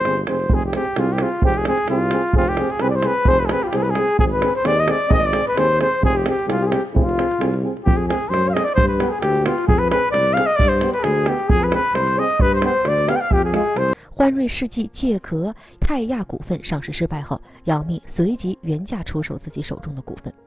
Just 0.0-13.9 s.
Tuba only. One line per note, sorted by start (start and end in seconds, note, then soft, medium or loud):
0.05 0.26 G1 medium
0.28 0.49 F1 medium
0.51 0.76 F1 medium
0.97 1.22 C2 medium
1.44 1.69 F1 medium
1.90 2.15 C2 medium
2.36 2.61 F1 medium
2.81 3.06 C2 medium
3.27 3.52 F1 medium
3.73 3.98 C2 medium
4.19 4.44 G#1 medium
4.65 4.90 D#2 medium
5.11 5.36 G#1 medium
5.57 5.82 D#2 medium
6.01 6.27 F1 medium
6.48 6.73 C2 medium
6.93 7.18 F1 medium
7.39 7.64 C2 medium
7.86 8.11 F2 medium
8.31 8.56 F#2 medium
8.77 9.02 G2 medium
9.23 9.47 D2 medium
9.68 9.93 F2 medium
10.14 10.39 C2 medium
10.59 10.84 G2 medium
11.04 11.29 D2 medium
11.50 11.75 F2 medium
11.94 12.19 C2 medium
12.41 12.65 G2 medium
12.85 13.10 D2 medium
13.31 13.56 F2 medium
13.76 13.93 C2 medium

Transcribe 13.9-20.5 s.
欢瑞世纪借壳泰亚股份上市失败后，杨幂随即原价出售自己手中的股份。